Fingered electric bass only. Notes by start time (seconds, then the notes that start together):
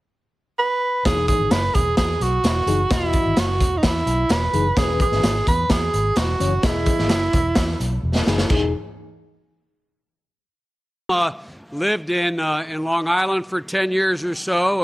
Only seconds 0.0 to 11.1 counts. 1.05 E1
1.40 G#1
1.51 F#1
1.75 E1
1.98 E2
2.20 B1
2.43 E1
2.66 F#1
2.91 E1
3.25 G#1
3.37 F#1
3.61 E1
3.84 E2
4.06 B1
4.30 E1
4.53 F#1
4.77 E1
5.12 G#1
5.23 G#1
5.47 E2
5.70 E2
5.93 G#1
6.16 E1
6.40 F#1
6.63 E1
6.99 G#1
7.10 F#1
7.34 E1
7.56 E2
7.80 B1
8.03 E1
8.27 F#1
8.50 E1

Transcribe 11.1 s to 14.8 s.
uh, lived in, uh, in Long Island for 10 years or so.